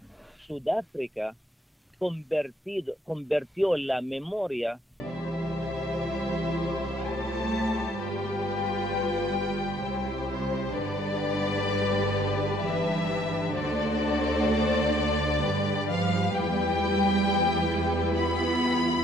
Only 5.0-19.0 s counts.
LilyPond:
<<
  \new Staff \with { instrumentName = "Violin section" } { \time 3/4 \key c \major \tempo 4 = 64 e''2 a''4 | g''2~ g''8 c''8 | d''2 e''4 | d''2~ d''8 f''8 |
\key e \minor g''2 b''4 | }
  \new Staff \with { instrumentName = "Violin section" } { \time 3/4 \key c \major << { c''2. | b'2 c''4 | b'2. | c''2 b'4~ |
\key e \minor b'2. | } \\ { g'2.~ | g'2. | g'2. | fis'2 g'4~ |
g'2. | } >> }
  \new Staff \with { instrumentName = "Viola section" } { \time 3/4 \key c \major << { e'2. | f'2 e'4 | d'2.~ | d'2. |
\key e \minor e'2. | } \\ { g2.~ | g2. | g2. | a2 g4~ |
g2. | } >> }
  \new Staff \with { instrumentName = "Cello section" } { \clef bass \time 3/4 \key c \major e2 a4 | g2~ g8 c8 | d2 e4 | d2~ d8 f8 |
\key e \minor g2 b4 | }
  \new Staff \with { instrumentName = "Double bass section" } { \clef bass \time 3/4 \key c \major c,2. | g,,2 c,4 | g,,2. | d,2 g,4 |
\key e \minor e,2. | }
>>